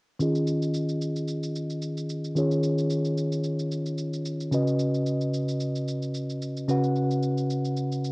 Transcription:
0.19 2.32 D#3 medium
0.19 2.32 C#4 medium
0.19 2.33 F4 medium
0.19 2.33 G#4 medium
0.19 2.33 D#5 medium
0.19 shaker medium
0.35 shaker soft
0.47 shaker medium
0.62 shaker medium
0.74 shaker medium
0.89 shaker soft
1.01 shaker medium
1.16 shaker medium
1.28 shaker medium
1.43 shaker medium
1.56 shaker medium
1.70 shaker soft
1.82 shaker medium
1.97 shaker medium
2.10 shaker medium
2.24 shaker medium
2.35 4.48 D#3 medium
2.35 4.49 C#4 medium
2.35 4.49 F4 medium
2.35 4.49 G#4 medium
2.35 4.50 C#5 medium
2.35 shaker medium
2.51 shaker soft
2.63 shaker medium
2.78 shaker medium
2.90 shaker medium
3.05 shaker soft
3.18 shaker medium
3.32 shaker medium
3.44 shaker medium
3.59 shaker medium
3.72 shaker medium
3.86 shaker soft
3.98 shaker medium
4.14 shaker medium
4.26 shaker medium
4.41 shaker medium
4.51 6.64 C#3 medium
4.51 6.65 C#4 medium
4.51 6.65 F#4 medium
4.51 6.65 B4 medium
4.51 6.66 D#5 medium
4.51 shaker medium
4.67 shaker soft
4.79 shaker medium
4.95 shaker medium
5.06 shaker medium
5.21 shaker soft
5.34 shaker medium
5.49 shaker medium
5.60 shaker medium
5.76 shaker medium
5.88 shaker medium
6.02 shaker soft
6.14 shaker medium
6.30 shaker medium
6.42 shaker medium
6.57 shaker medium
6.68 8.12 C#3 medium
6.68 8.12 C#4 medium
6.68 8.12 F#4 medium
6.68 8.12 B4 medium
6.68 8.12 F#5 medium
6.68 shaker medium
6.84 shaker soft
6.96 shaker medium
7.11 shaker medium
7.23 shaker medium
7.37 shaker soft
7.50 shaker medium
7.65 shaker medium
7.77 shaker medium
7.92 shaker medium
8.04 shaker medium

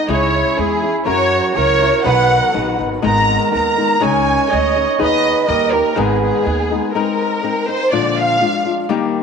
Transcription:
0.00 0.11 D#4 medium
0.08 0.41 C#2 loud
0.08 0.58 C#3 medium
0.08 0.57 G#3 medium
0.08 0.57 C#4 medium
0.08 1.09 E4 medium
0.08 0.58 E4 medium
0.08 0.58 G#4 medium
0.08 0.56 C#5 medium
0.58 0.90 E2 medium
0.58 0.84 G#3 medium
0.58 0.82 C#4 medium
0.58 0.81 E4 medium
0.58 0.96 G#4 medium
0.58 0.81 G#4 medium
0.82 1.04 C#4 soft
0.82 1.05 E4 soft
0.82 1.06 G#4 soft
1.05 1.39 F#2 medium
1.05 1.53 F#3 medium
1.05 1.54 C#4 medium
1.05 1.55 E4 medium
1.05 1.58 F#4 medium
1.05 1.55 A#4 medium
1.05 1.53 C#5 medium
1.55 1.88 C#2 medium
1.55 1.81 F#3 medium
1.55 1.81 C#4 medium
1.55 1.81 E4 soft
1.55 1.79 A#4 medium
1.55 2.05 A#4 loud
1.55 2.02 C#5 medium
1.80 2.04 C#4 soft
1.80 2.05 E4 soft
1.80 2.05 A#4 soft
2.04 2.37 B1 loud
2.04 2.54 B2 medium
2.04 3.02 D#3 medium
2.04 2.52 F#3 medium
2.04 2.53 B3 medium
2.04 2.54 D#4 medium
2.04 2.53 B4 medium
2.04 2.76 B4 medium
2.04 2.80 F#5 medium
2.53 2.78 A#1 medium
2.53 2.78 F#3 medium
2.53 2.78 B3 medium
2.53 2.78 D#4 medium
2.53 2.77 B4 medium
2.78 3.02 G#1 medium
2.78 3.02 F#3 soft
2.78 3.01 B3 soft
2.78 3.01 D#4 soft
2.78 3.03 B4 soft
3.02 3.36 G#1 medium
3.02 3.53 G#2 medium
3.02 4.00 D#3 medium
3.02 3.50 G#3 medium
3.02 3.50 B3 medium
3.02 3.52 D#4 medium
3.02 3.52 A#4 medium
3.02 4.04 A#4 medium
3.06 3.52 A#5 medium
3.51 3.86 D#2 medium
3.51 3.78 G#3 soft
3.51 3.77 B3 medium
3.51 3.77 D#4 medium
3.51 3.76 A#4 medium
3.51 4.00 A#5 medium
3.77 3.99 G#3 soft
3.77 4.00 B3 soft
3.77 4.00 D#4 soft
3.77 4.01 A#4 soft
4.00 4.35 C#2 medium
4.00 4.51 C#3 medium
4.00 4.48 G#3 medium
4.00 4.49 C#4 medium
4.00 4.50 D#4 medium
4.00 4.50 G#4 medium
4.00 5.02 C#5 loud
4.00 4.52 G#5 medium
4.49 4.84 D2 medium
4.49 4.76 G#3 medium
4.49 4.76 C#4 medium
4.49 4.76 D#4 medium
4.49 4.75 G#4 medium
4.49 4.89 D#5 medium
4.76 4.98 C#4 soft
4.76 4.99 D#4 soft
4.76 4.98 G#4 soft
4.98 5.32 D#2 medium
4.98 5.48 D#3 medium
4.98 5.48 B3 medium
4.98 5.49 D#4 medium
4.98 5.48 G#4 loud
4.98 5.49 B4 medium
4.98 5.46 D#5 medium
5.48 5.80 D#2 loud
5.48 5.73 G3 medium
5.48 5.73 A#3 soft
5.48 5.73 D#4 medium
5.48 5.72 G4 medium
5.48 5.96 A#4 medium
5.48 5.71 D#5 medium
5.72 5.95 A#3 soft
5.72 5.95 D#4 soft
5.72 5.96 G4 soft
5.72 5.96 A#4 medium
5.95 6.29 G#1 loud
5.95 6.45 G#2 medium
5.95 6.45 D#3 medium
5.95 6.44 G#3 medium
5.95 6.44 B3 medium
5.95 6.44 D#4 medium
5.95 6.46 G#4 loud
5.95 6.22 G#4 medium
5.95 6.67 B4 medium
6.23 6.92 G#4 medium
6.44 6.78 D#2 medium
6.44 6.70 G#3 medium
6.44 6.71 B3 medium
6.44 6.70 D#4 medium
6.44 6.69 G#4 medium
6.71 6.94 G#3 soft
6.71 6.95 B3 soft
6.71 6.94 D#4 soft
6.71 6.95 G#4 soft
6.94 7.42 G#3 medium
6.94 7.42 C4 medium
6.94 7.43 D#4 medium
6.94 7.65 A#4 medium
6.94 7.44 A#4 medium
7.43 7.69 G#3 soft
7.43 7.69 C4 medium
7.43 7.68 D#4 medium
7.43 7.67 A#4 medium
7.67 7.92 C4 soft
7.67 7.93 D#4 soft
7.67 7.92 A#4 soft
7.67 7.92 C5 medium
7.92 8.42 A#2 medium
7.92 8.41 D3 medium
7.92 8.38 F3 medium
7.92 8.39 G#3 medium
7.92 8.39 D4 medium
7.92 8.40 F4 medium
7.92 8.18 D5 medium
8.18 8.67 F5 medium
8.39 8.65 F3 medium
8.39 8.65 G#3 medium
8.39 8.64 D4 medium
8.39 8.63 F4 soft
8.64 8.89 F3 soft
8.64 8.89 G#3 soft
8.64 8.90 D4 soft
8.64 8.89 F4 soft
8.89 9.22 D#3 medium
8.89 9.22 G3 medium
8.89 9.22 A#3 loud
8.89 9.22 D#4 medium
8.89 9.22 G4 medium

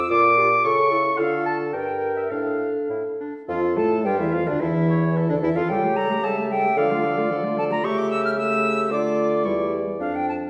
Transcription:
0.00 0.10 E6 loud
0.00 0.11 E6 loud
0.10 0.57 A#2 loud
0.10 0.23 F4 medium
0.10 0.65 D6 loud
0.10 0.63 D6 loud
0.37 0.49 F4 medium
0.37 0.49 G4 medium
0.63 1.12 C#3 medium
0.63 0.76 A4 medium
0.63 0.93 A4 medium
0.63 1.19 C#6 loud
0.91 1.21 E4 medium
0.91 1.03 A4 medium
1.17 1.75 D3 medium
1.17 1.54 F4 loud
1.17 1.75 A4 medium
1.17 1.45 F5 loud
1.17 1.47 F5 medium
1.45 1.73 A5 medium
1.45 1.58 A5 loud
1.73 2.31 G2 medium
1.73 2.32 A#4 medium
1.73 2.27 A#4 medium
1.73 2.15 G5 medium
2.16 2.22 E5 medium
2.16 2.33 E5 medium
2.31 2.72 A2 medium
2.31 2.89 D4 medium
2.31 3.18 A4 medium
2.31 2.88 F5 medium
2.31 2.90 F5 medium
2.89 3.03 A2 medium
2.89 3.03 E4 medium
3.20 3.33 D4 medium
3.48 3.75 F2 medium
3.48 3.79 F3 medium
3.48 3.79 F4 loud
3.48 4.01 A4 medium
3.48 3.55 F5 medium
3.76 4.06 A2 medium
3.76 4.07 A3 medium
3.76 4.07 A4 medium
3.76 4.03 A5 loud
4.04 4.20 G2 loud
4.04 4.21 G3 medium
4.04 4.60 F4 medium
4.04 4.21 G4 medium
4.04 4.18 G5 loud
4.19 4.34 E2 medium
4.19 4.35 E3 medium
4.19 4.35 E4 medium
4.19 4.33 E5 medium
4.32 4.46 F2 medium
4.32 4.47 F3 medium
4.32 4.49 F4 medium
4.32 4.49 F5 medium
4.46 4.52 D2 medium
4.46 4.60 D3 medium
4.46 4.62 D4 medium
4.46 4.61 D5 medium
4.60 5.31 E2 medium
4.60 5.28 E3 loud
4.60 5.29 E4 loud
4.60 4.74 A4 medium
4.60 5.31 E5 medium
4.89 5.18 C#5 medium
5.16 5.70 A4 medium
5.29 5.42 D2 medium
5.29 5.35 D3 medium
5.29 5.35 D4 medium
5.29 5.41 D5 medium
5.41 5.49 E2 medium
5.41 5.58 E3 medium
5.41 5.49 E4 medium
5.41 5.57 E5 loud
5.56 5.62 F2 medium
5.56 5.70 F3 medium
5.56 5.70 F4 medium
5.56 5.70 F5 loud
5.69 6.17 C#3 medium
5.69 5.85 G3 medium
5.69 6.26 G4 medium
5.69 5.86 A4 medium
5.69 5.98 G5 loud
5.84 5.98 A3 medium
5.84 5.99 G4 medium
5.96 6.11 G3 medium
5.96 6.13 A4 medium
5.96 6.25 A#5 loud
6.10 6.23 A3 medium
6.10 6.24 G4 medium
6.23 6.71 C#3 medium
6.23 6.39 G3 medium
6.23 6.39 A4 medium
6.23 6.78 E5 loud
6.23 6.50 A5 loud
6.37 6.52 A3 medium
6.37 6.53 G4 medium
6.50 6.66 G3 medium
6.50 6.66 A4 medium
6.50 6.79 G5 loud
6.64 6.77 A3 medium
6.64 6.77 G4 medium
6.77 7.24 D3 loud
6.77 6.93 F3 medium
6.77 6.92 A4 medium
6.77 7.87 D5 loud
6.77 7.57 F5 loud
6.91 7.05 A3 medium
6.91 7.07 F4 medium
7.04 7.19 F3 medium
7.04 7.20 A4 medium
7.18 7.30 A3 medium
7.18 7.31 F4 medium
7.30 7.78 D3 medium
7.30 7.46 F3 medium
7.30 7.46 A4 medium
7.45 7.59 A3 medium
7.45 7.59 F4 medium
7.58 7.73 F3 medium
7.58 7.73 A4 medium
7.58 7.64 A5 loud
7.71 7.84 A3 medium
7.71 7.83 F4 medium
7.71 7.85 A#5 loud
7.84 8.93 C#3 loud
7.84 8.34 A3 medium
7.84 8.34 G4 loud
7.84 8.93 E5 loud
7.84 7.99 C#6 loud
7.98 8.09 D6 loud
8.10 8.24 E6 loud
8.25 8.31 F6 loud
8.37 8.90 A3 medium
8.37 8.93 G4 medium
8.37 8.90 E6 loud
8.91 9.44 D3 medium
8.91 9.46 A3 medium
8.91 9.46 F4 medium
8.91 10.27 D5 loud
8.91 9.46 D6 loud
9.45 9.98 E2 medium
9.45 9.83 G3 medium
9.45 9.83 E4 medium
9.45 9.72 C#6 medium
9.99 10.50 F2 medium
9.99 10.50 F3 medium
9.99 10.50 D4 medium
9.99 10.17 F5 medium
10.15 10.28 G5 medium
10.29 10.35 A5 medium

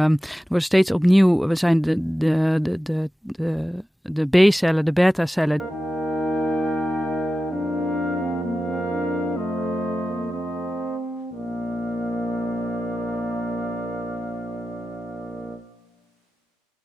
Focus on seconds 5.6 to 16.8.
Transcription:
5.71 7.53 D#2 medium
5.71 7.48 A#3 medium
5.71 7.02 D#4 medium
5.71 7.49 A#4 medium
5.71 7.48 G5 medium
7.06 7.53 D#4 medium
7.51 10.98 F2 medium
7.51 8.42 A#3 medium
7.51 8.23 D4 medium
7.51 8.42 A#4 medium
7.51 8.42 F5 medium
8.21 8.43 C4 medium
8.44 8.54 A#3 medium
8.44 9.39 A#3 medium
8.44 9.36 A#4 medium
8.44 9.38 F5 medium
8.68 8.78 C4 medium
8.90 9.38 D4 medium
9.37 10.11 A3 medium
9.37 10.33 A3 soft
9.37 10.32 C5 medium
9.37 10.31 D#5 medium
10.10 10.32 A#3 medium
10.32 10.97 A3 soft
10.32 11.30 C4 medium
10.32 10.97 C5 medium
10.32 10.96 D#5 medium
11.32 15.53 A#1 medium
11.32 15.54 A#3 medium
11.32 15.54 D5 medium
11.32 15.54 F5 medium

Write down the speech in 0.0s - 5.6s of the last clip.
er wordt steeds opnieuw, we zijn de, de, de, de, de de B-cellen, de beta-cellen,